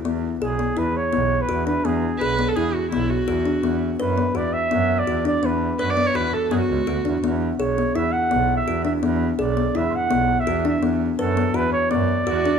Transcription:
<<
  \new Staff \with { instrumentName = "Flugelhorn" } { \time 5/4 \key e \mixolydian \tempo 4 = 167 r4 gis'4 b'8 cis''4~ cis''16 b'8. b'8 | gis'4 r1 | r4 b'4 d''8 e''4~ e''16 d''8. d''8 | b'4 r1 |
r4 cis''4 e''8 fis''4~ fis''16 e''8. e''8 | r4 d''4 e''8 fis''4~ fis''16 e''8. e''8 | r4 a'4 b'8 cis''8 d''2 | }
  \new Staff \with { instrumentName = "Viola" } { \time 5/4 \key e \mixolydian r1 r4 | r4 b'8. a'16 gis'8 fis'8 e'8 fis'4.~ | fis'8 r1 r8 | r4 b'16 d''8 cis''16 b'8 a'8 gis'16 fis'4.~ fis'16~ |
fis'16 r1 r8. | r1 r4 | r1 fis'4 | }
  \new Staff \with { instrumentName = "Kalimba" } { \time 5/4 \key e \mixolydian b4 gis'8 b8 e'4 b4 fis'8 d'8 | b4 gis'8 b8 e'4 b4 fis'8 d'8 | b4 b'8 b8 fis'4 b4 fis'8 d'8 | b4 b'8 b8 fis'4 b4 fis'8 d'8 |
b4 gis'8 b8 e'4 b4 fis'8 d'8 | b4 gis'8 b8 e'4 b4 fis'8 d'8 | b4 b'8 b8 fis'4 b4 fis'8 d'8 | }
  \new Staff \with { instrumentName = "Double bass" } { \clef bass \time 5/4 \key e \mixolydian e,4 b,,4 e,8 r8 b,,4 e,4 | e,4 b,,4 e,8 r8 b,,4 e,4 | e,4 fis,4 e,8 r8 fis,4 e,4 | e,4 fis,4 e,8 r8 fis,8 cis,8 d,8 e,8 |
e,4 b,,4 e,8 r8 b,,4 e,4 | e,4 b,,4 e,8 r8 b,,4 e,4 | e,4 fis,4 e,8 r8 fis,4 e,4 | }
>>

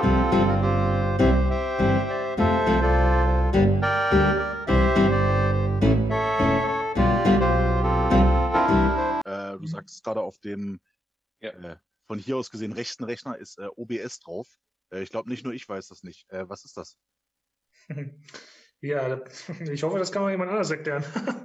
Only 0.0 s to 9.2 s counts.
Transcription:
<<
  \new Staff \with { instrumentName = "Bandoneon" } { \time 4/4 \key c \mixolydian \tempo 4 = 104 << { a'8. bes'16 c''4 e''8 g''4 d''8 | e''8. d''8. c''8 r8 g''4 d''8 | e''8. d''8. c''8 r8 e''4 cis''8 | d''8. c''8. a'4~ a'16 bes'8. c''8 | } \\ { <c' f'>4 <f' g'>4 <g' c''>8 <c'' e''>4. | <a' c''>8. <f' a'>4~ <f' a'>16 r8 <bes' d''>4. | <g' c''>8. g'4~ g'16 r8 <a' cis''>4. | <f' g'>8. <f' g'>8. <c' f'>4~ <c' f'>16 <d' e'>4~ <d' e'>16 | } >> }
  \new Staff \with { instrumentName = "Nylon-string guitar" } { \clef bass \time 4/4 \key c \mixolydian <c f g c' f'>8 <c f g c' f'>8 r4 <c e g c' e'>8 r8 <c e g c' e'>8 r8 | <c f a c' f'>8 <c f a c' f'>8 r4 <d g bes d' g'>8 r8 <d g bes d' g'>8 r8 | <c e g c' e'>8 <c e g c' e'>8 r4 <e a cis' e'>8 r8 <e a cis' e'>8 r8 | <b, d g b f'>8 <b, d g b f'>8 r4 <c f g c' f'>8 r8 <c e g d' e'>8 r8 | }
  \new Staff \with { instrumentName = "Double bass" } { \clef bass \time 4/4 \key c \mixolydian c,8 g,,4. c,8 r8 g,,8 r8 | f,8 c,4. g,,8 r8 d,8 r8 | c,8 g,,4. a,,8 r8 e,,8 r8 | b,,8 b,,4. c,8 r8 c,8 r8 | }
>>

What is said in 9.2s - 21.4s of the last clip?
Äh, du Mhm. sagst gerade auf dem Ja. äh, von hier aus gesehen rechten Rechner ist äh, OBS drauf. Äh, ich glaube, nicht nur ich weiß das nicht. Äh, was ist das? Ja, ich hoffe, das kann mal jemand anders erklären.